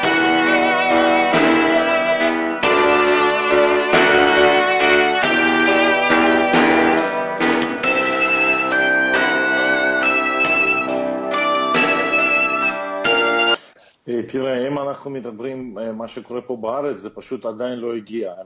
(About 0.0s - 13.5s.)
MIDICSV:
0, 0, Header, 1, 7, 480
1, 0, Start_track
1, 0, Tempo, 867052
1, 20, Time_signature, 6, 3, 24, 8
1, 7499, End_track
2, 0, Start_track
2, 0, Title_t, "Felt piano"
2, 0, Program_c, 0, 0
2, 23, Note_on_c, 0, 76, 70
2, 262, Note_off_c, 0, 76, 0
2, 262, Note_on_c, 0, 74, 64
2, 490, Note_off_c, 0, 74, 0
2, 498, Note_on_c, 0, 74, 74
2, 975, Note_on_c, 0, 76, 68
2, 979, Note_off_c, 0, 74, 0
2, 1457, Note_off_c, 0, 76, 0
2, 1460, Note_on_c, 0, 69, 77
2, 1939, Note_off_c, 0, 69, 0
2, 1939, Note_on_c, 0, 74, 71
2, 2179, Note_off_c, 0, 74, 0
2, 2179, Note_on_c, 0, 76, 80
2, 2418, Note_off_c, 0, 76, 0
2, 2419, Note_on_c, 0, 74, 73
2, 2896, Note_on_c, 0, 76, 82
2, 2898, Note_off_c, 0, 74, 0
2, 3137, Note_off_c, 0, 76, 0
2, 3140, Note_on_c, 0, 74, 74
2, 3367, Note_off_c, 0, 74, 0
2, 3376, Note_on_c, 0, 74, 78
2, 3857, Note_off_c, 0, 74, 0
2, 3858, Note_on_c, 0, 76, 68
2, 4337, Note_on_c, 0, 72, 60
2, 4338, Note_off_c, 0, 76, 0
2, 4818, Note_off_c, 0, 72, 0
2, 4822, Note_on_c, 0, 74, 53
2, 5061, Note_off_c, 0, 74, 0
2, 5064, Note_on_c, 0, 76, 54
2, 5302, Note_off_c, 0, 76, 0
2, 5305, Note_on_c, 0, 74, 54
2, 5781, Note_on_c, 0, 76, 61
2, 5783, Note_off_c, 0, 74, 0
2, 6021, Note_off_c, 0, 76, 0
2, 6023, Note_on_c, 0, 74, 57
2, 6258, Note_off_c, 0, 74, 0
2, 6266, Note_on_c, 0, 74, 61
2, 6743, Note_on_c, 0, 76, 59
2, 6745, Note_off_c, 0, 74, 0
2, 7224, Note_off_c, 0, 76, 0
2, 7224, Note_on_c, 0, 70, 66
2, 7499, Note_off_c, 0, 70, 0
2, 7499, End_track
3, 0, Start_track
3, 0, Title_t, "Lead electric guitar"
3, 0, Program_c, 1, 29
3, 21, Note_on_c, 1, 66, 90
3, 734, Note_off_c, 1, 66, 0
3, 736, Note_on_c, 1, 64, 76
3, 1255, Note_off_c, 1, 64, 0
3, 1457, Note_on_c, 1, 62, 86
3, 2178, Note_on_c, 1, 66, 84
3, 2199, Note_off_c, 1, 62, 0
3, 2654, Note_off_c, 1, 66, 0
3, 2661, Note_on_c, 1, 66, 80
3, 2893, Note_off_c, 1, 66, 0
3, 2895, Note_on_c, 1, 67, 88
3, 3834, Note_off_c, 1, 67, 0
3, 4340, Note_on_c, 1, 76, 69
3, 4828, Note_on_c, 1, 79, 77
3, 4834, Note_off_c, 1, 76, 0
3, 5069, Note_off_c, 1, 79, 0
3, 5072, Note_on_c, 1, 78, 70
3, 5552, Note_on_c, 1, 76, 60
3, 5560, Note_off_c, 1, 78, 0
3, 6005, Note_off_c, 1, 76, 0
3, 6278, Note_on_c, 1, 74, 61
3, 6508, Note_off_c, 1, 74, 0
3, 6510, Note_on_c, 1, 76, 60
3, 7026, Note_off_c, 1, 76, 0
3, 7225, Note_on_c, 1, 77, 79
3, 7499, Note_off_c, 1, 77, 0
3, 7499, End_track
4, 0, Start_track
4, 0, Title_t, "Ambient pad"
4, 0, Program_c, 2, 92
4, 0, Note_on_c, 2, 55, 80
4, 0, Note_on_c, 2, 71, 67
4, 0, Note_on_c, 2, 83, 83
4, 19, Note_on_c, 2, 76, 74
4, 1432, Note_off_c, 2, 83, 0
4, 1433, Note_off_c, 2, 55, 0
4, 1433, Note_off_c, 2, 71, 0
4, 1444, Note_off_c, 2, 76, 0
4, 1459, Note_on_c, 2, 69, 73
4, 1459, Note_on_c, 2, 81, 82
4, 1460, Note_on_c, 2, 74, 70
4, 1463, Note_on_c, 2, 66, 74
4, 2883, Note_off_c, 2, 69, 0
4, 2884, Note_off_c, 2, 74, 0
4, 2884, Note_off_c, 2, 81, 0
4, 2886, Note_off_c, 2, 66, 0
4, 2896, Note_on_c, 2, 76, 70
4, 2899, Note_on_c, 2, 71, 72
4, 2900, Note_on_c, 2, 67, 82
4, 2900, Note_on_c, 2, 83, 81
4, 4323, Note_off_c, 2, 76, 0
4, 4324, Note_off_c, 2, 71, 0
4, 4325, Note_off_c, 2, 67, 0
4, 4325, Note_off_c, 2, 83, 0
4, 4337, Note_on_c, 2, 67, 61
4, 4337, Note_on_c, 2, 72, 63
4, 4337, Note_on_c, 2, 76, 73
4, 4339, Note_on_c, 2, 62, 69
4, 5766, Note_off_c, 2, 72, 0
4, 5789, Note_on_c, 2, 74, 65
4, 7202, Note_off_c, 2, 67, 0
4, 7202, Note_off_c, 2, 76, 0
4, 7214, Note_off_c, 2, 74, 0
4, 7226, Note_on_c, 2, 65, 66
4, 7228, Note_on_c, 2, 74, 84
4, 7229, Note_on_c, 2, 70, 63
4, 7499, Note_off_c, 2, 62, 0
4, 7499, Note_off_c, 2, 65, 0
4, 7499, Note_off_c, 2, 70, 0
4, 7499, Note_off_c, 2, 74, 0
4, 7499, End_track
5, 0, Start_track
5, 0, Title_t, "Clean electric guitar"
5, 0, Program_c, 3, 27
5, 21, Note_on_c, 3, 40, 65
5, 259, Note_on_c, 3, 47, 61
5, 503, Note_on_c, 3, 55, 56
5, 741, Note_on_c, 3, 59, 59
5, 974, Note_off_c, 3, 55, 0
5, 981, Note_on_c, 3, 55, 60
5, 1213, Note_off_c, 3, 59, 0
5, 1220, Note_off_c, 3, 40, 0
5, 1220, Note_on_c, 3, 59, 61
5, 1458, Note_off_c, 3, 47, 0
5, 1459, Note_off_c, 3, 59, 0
5, 1460, Note_off_c, 3, 55, 0
5, 1460, Note_on_c, 3, 50, 72
5, 1700, Note_on_c, 3, 57, 65
5, 1934, Note_off_c, 3, 57, 0
5, 1940, Note_on_c, 3, 57, 61
5, 2179, Note_on_c, 3, 62, 67
5, 2411, Note_off_c, 3, 57, 0
5, 2418, Note_on_c, 3, 57, 57
5, 2655, Note_off_c, 3, 62, 0
5, 2658, Note_off_c, 3, 50, 0
5, 2662, Note_on_c, 3, 62, 68
5, 2898, Note_off_c, 3, 57, 0
5, 2900, Note_off_c, 3, 62, 0
5, 2902, Note_on_c, 3, 40, 67
5, 3144, Note_on_c, 3, 47, 68
5, 3381, Note_on_c, 3, 55, 68
5, 3621, Note_on_c, 3, 59, 70
5, 3854, Note_off_c, 3, 55, 0
5, 3861, Note_on_c, 3, 55, 61
5, 4093, Note_off_c, 3, 59, 0
5, 4100, Note_off_c, 3, 40, 0
5, 4100, Note_on_c, 3, 59, 68
5, 4339, Note_off_c, 3, 59, 0
5, 4340, Note_off_c, 3, 47, 0
5, 4340, Note_off_c, 3, 55, 0
5, 4342, Note_on_c, 3, 48, 52
5, 4583, Note_on_c, 3, 52, 46
5, 4824, Note_on_c, 3, 62, 47
5, 5062, Note_on_c, 3, 64, 57
5, 5298, Note_off_c, 3, 62, 0
5, 5301, Note_on_c, 3, 62, 43
5, 5542, Note_off_c, 3, 48, 0
5, 5542, Note_on_c, 3, 55, 52
5, 5781, Note_on_c, 3, 48, 53
5, 5783, Note_off_c, 3, 52, 0
5, 6024, Note_on_c, 3, 52, 47
5, 6261, Note_off_c, 3, 62, 0
5, 6263, Note_off_c, 3, 64, 0
5, 6263, Note_on_c, 3, 62, 50
5, 6504, Note_on_c, 3, 64, 55
5, 6741, Note_off_c, 3, 62, 0
5, 6743, Note_on_c, 3, 62, 47
5, 6744, Note_off_c, 3, 55, 0
5, 6984, Note_off_c, 3, 48, 0
5, 6987, Note_on_c, 3, 55, 56
5, 7225, Note_off_c, 3, 64, 0
5, 7226, Note_off_c, 3, 52, 0
5, 7226, Note_off_c, 3, 55, 0
5, 7229, Note_on_c, 3, 46, 57
5, 7470, Note_on_c, 3, 50, 52
5, 7499, Note_off_c, 3, 46, 0
5, 7499, Note_off_c, 3, 50, 0
5, 7499, Note_off_c, 3, 62, 0
5, 7499, End_track
6, 0, Start_track
6, 0, Title_t, "Baritone saxophone"
6, 0, Program_c, 4, 67
6, 20, Note_on_c, 4, 40, 84
6, 387, Note_off_c, 4, 40, 0
6, 499, Note_on_c, 4, 40, 86
6, 682, Note_off_c, 4, 40, 0
6, 735, Note_on_c, 4, 40, 93
6, 990, Note_off_c, 4, 40, 0
6, 1217, Note_on_c, 4, 40, 72
6, 1401, Note_off_c, 4, 40, 0
6, 1459, Note_on_c, 4, 38, 94
6, 1825, Note_off_c, 4, 38, 0
6, 1939, Note_on_c, 4, 38, 90
6, 2122, Note_off_c, 4, 38, 0
6, 2178, Note_on_c, 4, 38, 106
6, 2544, Note_off_c, 4, 38, 0
6, 2659, Note_on_c, 4, 38, 81
6, 2842, Note_off_c, 4, 38, 0
6, 2898, Note_on_c, 4, 40, 83
6, 3265, Note_off_c, 4, 40, 0
6, 3378, Note_on_c, 4, 40, 100
6, 3561, Note_off_c, 4, 40, 0
6, 3617, Note_on_c, 4, 40, 97
6, 3870, Note_off_c, 4, 40, 0
6, 4096, Note_on_c, 4, 40, 80
6, 4280, Note_off_c, 4, 40, 0
6, 4336, Note_on_c, 4, 36, 57
6, 7052, Note_off_c, 4, 36, 0
6, 7225, Note_on_c, 4, 46, 68
6, 7499, Note_off_c, 4, 46, 0
6, 7499, End_track
7, 0, Start_track
7, 0, Title_t, "Drums"
7, 16, Note_on_c, 9, 42, 69
7, 18, Note_on_c, 9, 36, 88
7, 71, Note_off_c, 9, 42, 0
7, 73, Note_off_c, 9, 36, 0
7, 255, Note_on_c, 9, 42, 55
7, 310, Note_off_c, 9, 42, 0
7, 495, Note_on_c, 9, 42, 57
7, 550, Note_off_c, 9, 42, 0
7, 739, Note_on_c, 9, 38, 91
7, 739, Note_on_c, 9, 42, 68
7, 795, Note_off_c, 9, 38, 0
7, 795, Note_off_c, 9, 42, 0
7, 978, Note_on_c, 9, 42, 58
7, 1034, Note_off_c, 9, 42, 0
7, 1218, Note_on_c, 9, 42, 60
7, 1273, Note_off_c, 9, 42, 0
7, 1458, Note_on_c, 9, 36, 91
7, 1458, Note_on_c, 9, 42, 79
7, 1513, Note_off_c, 9, 36, 0
7, 1513, Note_off_c, 9, 42, 0
7, 1697, Note_on_c, 9, 42, 61
7, 1753, Note_off_c, 9, 42, 0
7, 1935, Note_on_c, 9, 42, 65
7, 1990, Note_off_c, 9, 42, 0
7, 2176, Note_on_c, 9, 38, 86
7, 2176, Note_on_c, 9, 42, 84
7, 2232, Note_off_c, 9, 38, 0
7, 2232, Note_off_c, 9, 42, 0
7, 2417, Note_on_c, 9, 42, 58
7, 2472, Note_off_c, 9, 42, 0
7, 2658, Note_on_c, 9, 42, 61
7, 2714, Note_off_c, 9, 42, 0
7, 2898, Note_on_c, 9, 36, 87
7, 2899, Note_on_c, 9, 42, 79
7, 2954, Note_off_c, 9, 36, 0
7, 2955, Note_off_c, 9, 42, 0
7, 3135, Note_on_c, 9, 42, 61
7, 3190, Note_off_c, 9, 42, 0
7, 3378, Note_on_c, 9, 36, 71
7, 3380, Note_on_c, 9, 42, 62
7, 3433, Note_off_c, 9, 36, 0
7, 3435, Note_off_c, 9, 42, 0
7, 3618, Note_on_c, 9, 38, 98
7, 3618, Note_on_c, 9, 42, 80
7, 3673, Note_off_c, 9, 38, 0
7, 3673, Note_off_c, 9, 42, 0
7, 3861, Note_on_c, 9, 42, 58
7, 3916, Note_off_c, 9, 42, 0
7, 4099, Note_on_c, 9, 38, 58
7, 4155, Note_off_c, 9, 38, 0
7, 4218, Note_on_c, 9, 36, 77
7, 4274, Note_off_c, 9, 36, 0
7, 4335, Note_on_c, 9, 49, 58
7, 4338, Note_on_c, 9, 36, 73
7, 4390, Note_off_c, 9, 49, 0
7, 4394, Note_off_c, 9, 36, 0
7, 4577, Note_on_c, 9, 42, 43
7, 4632, Note_off_c, 9, 42, 0
7, 4821, Note_on_c, 9, 42, 44
7, 4876, Note_off_c, 9, 42, 0
7, 5059, Note_on_c, 9, 37, 67
7, 5059, Note_on_c, 9, 42, 57
7, 5114, Note_off_c, 9, 37, 0
7, 5114, Note_off_c, 9, 42, 0
7, 5302, Note_on_c, 9, 42, 49
7, 5357, Note_off_c, 9, 42, 0
7, 5545, Note_on_c, 9, 42, 44
7, 5600, Note_off_c, 9, 42, 0
7, 5783, Note_on_c, 9, 36, 73
7, 5784, Note_on_c, 9, 42, 62
7, 5838, Note_off_c, 9, 36, 0
7, 5839, Note_off_c, 9, 42, 0
7, 6026, Note_on_c, 9, 42, 45
7, 6081, Note_off_c, 9, 42, 0
7, 6261, Note_on_c, 9, 42, 51
7, 6317, Note_off_c, 9, 42, 0
7, 6502, Note_on_c, 9, 38, 72
7, 6502, Note_on_c, 9, 42, 57
7, 6557, Note_off_c, 9, 38, 0
7, 6557, Note_off_c, 9, 42, 0
7, 6746, Note_on_c, 9, 42, 42
7, 6801, Note_off_c, 9, 42, 0
7, 6982, Note_on_c, 9, 42, 41
7, 7037, Note_off_c, 9, 42, 0
7, 7221, Note_on_c, 9, 42, 54
7, 7225, Note_on_c, 9, 36, 79
7, 7277, Note_off_c, 9, 42, 0
7, 7280, Note_off_c, 9, 36, 0
7, 7461, Note_on_c, 9, 42, 44
7, 7499, Note_off_c, 9, 42, 0
7, 7499, End_track
0, 0, End_of_file